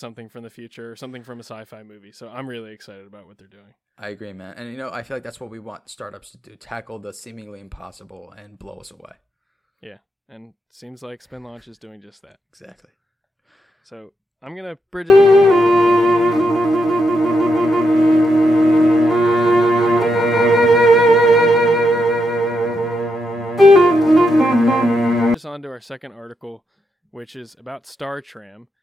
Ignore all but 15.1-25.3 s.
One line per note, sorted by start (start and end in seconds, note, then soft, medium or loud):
15.10 16.48 A#2 medium
15.10 15.53 G4 medium
15.51 16.32 F4 medium
16.34 16.41 D#4 medium
16.40 16.51 F4 medium
16.48 22.80 A#2 medium
16.48 16.56 D#4 medium
16.55 16.66 F4 medium
16.64 16.75 D#4 medium
16.74 16.84 F4 medium
16.83 16.90 D#4 medium
16.89 17.00 F4 medium
16.99 17.09 D#4 medium
17.08 17.16 F4 medium
17.15 17.26 D#4 medium
17.24 17.32 F4 medium
17.31 17.41 D#4 medium
17.40 17.48 F4 medium
17.46 17.57 D#4 medium
17.56 17.66 F4 medium
17.64 17.74 D#4 medium
17.72 17.82 F4 medium
17.80 18.28 D#4 medium
18.28 19.11 D#4 medium
19.10 20.03 F4 medium
20.02 22.99 A#4 medium
22.80 25.34 A#2 medium
23.59 23.78 G4 medium
23.76 23.93 F4 medium
23.92 24.04 D#4 medium
24.04 24.18 D#4 medium
24.16 24.27 F4 medium
24.30 24.41 D#4 medium
24.40 24.55 C4 medium
24.54 24.69 A#3 medium
24.67 24.84 C4 medium
24.82 25.34 A#3 medium